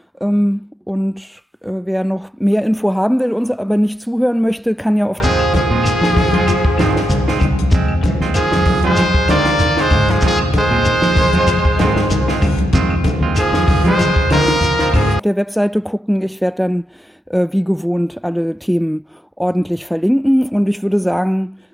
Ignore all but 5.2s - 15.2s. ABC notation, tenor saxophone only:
X:1
M:4/4
L:1/16
Q:"Swing 16ths" 1/4=96
K:Fdor
V:1 name="Tenor saxophone" clef=bass
F,2 F,12 z2 | z4 F,3 A,3 B,3 A,2 F, | F,2 A,12 z2 | z4 F,3 A,3 F,4 F,2 |]